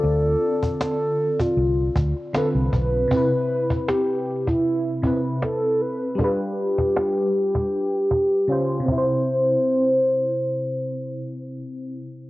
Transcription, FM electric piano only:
X:1
M:4/4
L:1/8
Q:"Swing 16ths" 1/4=78
K:C
V:1 name="FM electric piano"
[D,CFd]6 [D,CFB]2 | [C,CEB]4- [C,CEB] [C,CEB]3 | [G,DFB]6 [_D,_DFc] [C,CEc]- | [C,CEc]8 |]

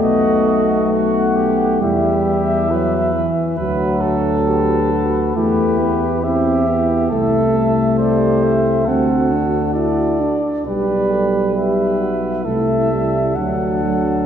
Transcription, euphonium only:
X:1
M:4/4
L:1/8
Q:1/4=68
K:Bphr
V:1 name="Euphonium"
A,4 G,2 F, E, | F,3 z A, B, C B, | A,4 C D E D | G,3 z A, G, F, F, |]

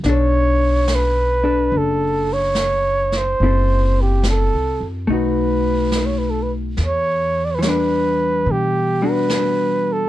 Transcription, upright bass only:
X:1
M:4/4
L:1/8
Q:"Swing" 1/4=71
K:Bm
V:1 name="Upright bass" clef=bass
B,,,4 F,,,4 | F,,,2- (3F,,, =C,, F,, B,,,4 | E,,4 B,,4 |]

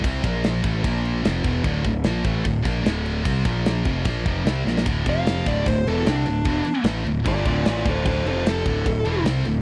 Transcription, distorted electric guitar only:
X:1
M:4/4
L:1/8
Q:1/4=150
K:Dm
V:1 name="Distorted electric guitar" clef=bass
[C,G,C] [B,,F,B,]2 [A,,E,A,] [B,,F,B,]2 [F,,C,F,] [E,,=B,,E,] | [D,,A,,D,] [D,,A,,] [B,,F,B,] [A,,E,A,] [D,,A,,] [B,,F,B,] [D,,A,,D,]2 | [C,G,C] [B,,F,B,]2 [F,,C,F,] [B,,F,B,] [F,,C,F,] [C,G,C] [B,,F,B,] | [D,,A,,D,] [F,,C,F,]2 [D,,A,,D,] [D,,A,,] [E,,=B,,E,] [C,G,C] [D,,A,,] |
[E,,=B,,E,] z [A,,E,A,] [D,,A,,] [G,,D,G,] [D,,A,,D,] [A,,E,A,] [D,,A,,D,] | [D,,A,,D,] [F,,C,F,]2 [D,,A,,D,] [D,,A,,] [E,,=B,,E,] [C,G,C] [D,,A,,] |]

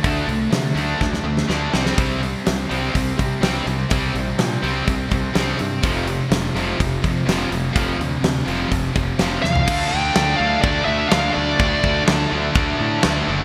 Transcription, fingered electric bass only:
X:1
M:4/4
L:1/8
Q:1/4=125
K:Dm
V:1 name="Fingered electric bass" clef=bass
D,, C,, C, D,, D,, D,, D,, C,, | C,,2 C,, C,, C,, C, C,, C,, | C,, B,,, B,, C,, C,, C,, C,, G,, | F,,,2 F,,, F,,, F,,, F,, F,,, F,,, |
F,,, D,, D,, F,,, F,,, F,,, F,,, E,, | D,, D,, D,, D,, D,, D,, D,, D,, | D,, D,, D,, D,, D,, A,, D,, ^F,,, |]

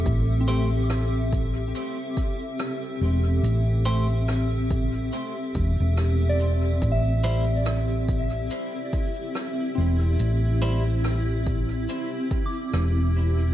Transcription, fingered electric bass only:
X:1
M:4/4
L:1/16
Q:"Swing 16ths" 1/4=71
K:Am
V:1 name="Fingered electric bass" clef=bass
A,,,8 z6 E,,,2 | A,,,8 z2 E,,, E,,,4- E,,, | A,,,8 z6 E,,,2 | A,,,8 z4 E,,,4 |]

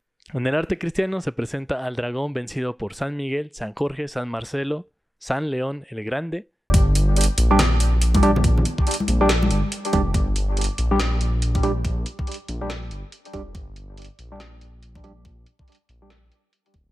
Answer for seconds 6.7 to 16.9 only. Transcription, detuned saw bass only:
X:1
M:4/4
L:1/8
Q:"Swing 16ths" 1/4=141
K:Gm
V:1 name="Detuned saw bass" clef=bass
G,,,2 z B,,,4- B,,,- | B,,, z2 B,,,2 G,,, z F,,, | G,,,2 z B,,,4- B,,,- | B,,, z2 B,,,2 G,,, z F,,, |
G,,,2 z B,,,4- B,,,- | B,,, z2 B,,,2 z2 D,,, |]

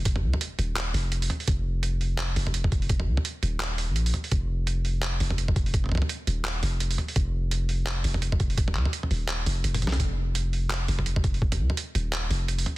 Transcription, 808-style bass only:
X:1
M:4/4
L:1/16
Q:"Swing 16ths" 1/4=169
K:Cm
V:1 name="808-style bass" clef=bass
F,,,2 D,, z3 E,,,4 F,,,4 z2 | F,,,8- F,,,2 F,,,6- | F,,,2 D,, z3 E,,,4- E,,, B,,,3 z2 | F,,,8- F,,,2 F,,,6- |
F,,,2 D,, z3 E,,,4 F,,,4 z2 | F,,,8- F,,,2 F,,,6- | F,,,2 D,, z3 E,,,4 F,,,2 F,,,2 C,,2 | F,,,8- F,,,2 F,,,6- |
F,,,2 D,, z3 E,,,4 F,,,4 z2 |]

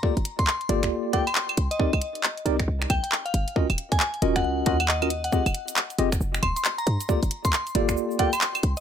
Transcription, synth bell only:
X:1
M:4/4
L:1/16
Q:"Swing 16ths" 1/4=136
K:Gphr
V:1 name="Synth bell"
z3 c' c' z4 z g c' z3 e- | e4- e z4 z g g z f z2 | z3 a a z2 _g g z g g e e z g | _g z8 z c' c' z b z2 |
z3 c' c' z4 z g c' z3 e |]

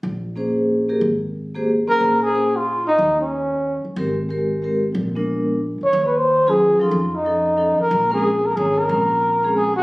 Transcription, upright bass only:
X:1
M:3/4
L:1/8
Q:"Swing" 1/4=183
K:Bbdor
V:1 name="Upright bass" clef=bass
B,,,6 | A,,,4- A,,, z | [K:Bbm] B,,,6 | E,,4- E,, z |
A,,,6 | B,,,4- B,,, z | E,,4- E,, z | F,,4- F,, z |
B,,,4 A,,,2 | B,,,6 |]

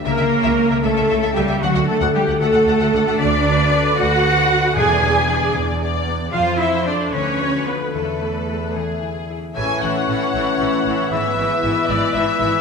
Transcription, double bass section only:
X:1
M:6/8
L:1/16
Q:3/8=76
K:D
V:1 name="Double bass section" clef=bass
C,, C,, z C,, z C,, C,, C,, C,, C,, C,, C,, | D,, D,, z D,, z D,, D,, D,, D,, D,, D,, D,, | [K:A] D,,4- D,, z D,,4- D,, z | E,,4- E,, z E,,4- E,, z |
=F,,6 D,,6 | E,,8- E,,2 z2 | A,,,2 A,,,2 A,,,2 A,,,2 A,,,2 A,,,2 | G,,,2 G,,,2 G,,,2 G,,,2 G,,,2 G,,,2 |]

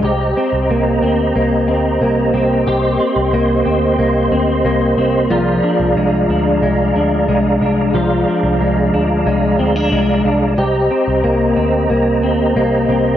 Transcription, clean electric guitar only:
X:1
M:4/4
L:1/16
Q:1/4=91
K:Cm
V:1 name="Clean electric guitar"
G2 C2 B,2 C2 B,2 C2 B,2 C2 | G2 C2 B,2 C2 B,2 C2 B,2 C2 | [F,F]2 D2 A,2 D2 A,2 D2 A,2 D2 | [F,F]2 D2 A,2 D2 A,2 C D A,2 D2 |
G2 C2 B,2 C2 B,2 C2 B,2 C2 |]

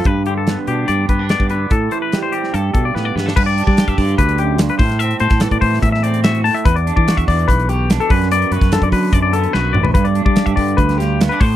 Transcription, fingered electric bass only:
X:1
M:4/4
L:1/16
Q:1/4=145
K:G
V:1 name="Fingered electric bass" clef=bass
G,,6 B,,2 G,,2 z3 G,,3 | A,,2 z6 G,,2 B,,2 A,,2 G,,2 | G,,3 G,2 G,, G,,2 D,,6 A,,2- | A,,2 A,, A,,2 A,, A,,2 A,,8 |
E,,3 E,2 E,, E,,2 B,,,6 F,,2- | F,,2 F,, F,,2 F,, F,2 F,,4 B,,,2 A,,,2 | G,,3 G,2 G,, G,,2 D,,6 A,,2 |]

